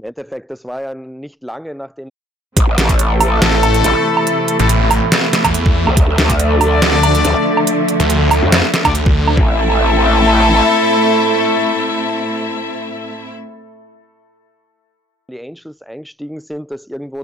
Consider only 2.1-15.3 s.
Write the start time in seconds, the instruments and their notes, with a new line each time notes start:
2.57 wobble bass A1, string section C3 E3 A3, ambient pad A4, kick, closed hi-hat
2.69 ambient pad E5
2.78 wobble bass A1, snare, closed hi-hat
2.89 brass ensemble A3 E4 A4, kick, closed hi-hat
2.99 closed hi-hat
3.21 open hi-hat, low woodblock
3.35 ambient pad B5
3.42 detuned saw bass A1, snare, closed hi-hat
3.63 closed hi-hat, low woodblock
3.74 closed hi-hat
3.84 wobble bass A1, closed hi-hat
4.17 low woodblock
4.27 closed hi-hat
4.48 closed hi-hat
4.59 detuned saw bass A1, brass ensemble A3 E4 A4, closed hi-hat
4.69 closed hi-hat
4.91 open hi-hat, low woodblock
5.12 snare, closed hi-hat
5.33 snare, closed hi-hat
5.45 detuned saw bass E2, kick, closed hi-hat, low woodblock
5.54 closed hi-hat
5.66 kick
5.87 wobble bass C2, low woodblock
5.97 wobble bass D2, string section D3 F3, ambient pad D4, kick, closed hi-hat
6.18 wobble bass D2, snare, closed hi-hat
6.30 brass ensemble D4 A4 D5, kick, closed hi-hat
6.40 closed hi-hat
6.61 open hi-hat, low woodblock
6.82 detuned saw bass D2, snare, closed hi-hat
7.03 closed hi-hat, low woodblock
7.15 closed hi-hat
7.25 wobble bass D2, closed hi-hat
7.57 low woodblock
7.67 closed hi-hat
7.88 closed hi-hat
8.00 detuned saw bass D2, closed hi-hat
8.10 closed hi-hat
8.31 open hi-hat, low woodblock
8.43 wobble bass F2
8.52 snare, closed hi-hat
8.74 snare, closed hi-hat
8.85 detuned saw bass D2, brass ensemble D4 A4 D5, kick, closed hi-hat, low woodblock
8.95 closed hi-hat
9.06 kick
9.28 low woodblock
9.37 wobble bass A1, string section A2 A3 C4 E4 E5, brass ensemble A3 E4 A4, ambient pad A4, kick
9.44 ambient pad E5
9.50 ambient pad B5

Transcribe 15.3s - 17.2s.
die Angels eingestiegen sind, dass irgendwo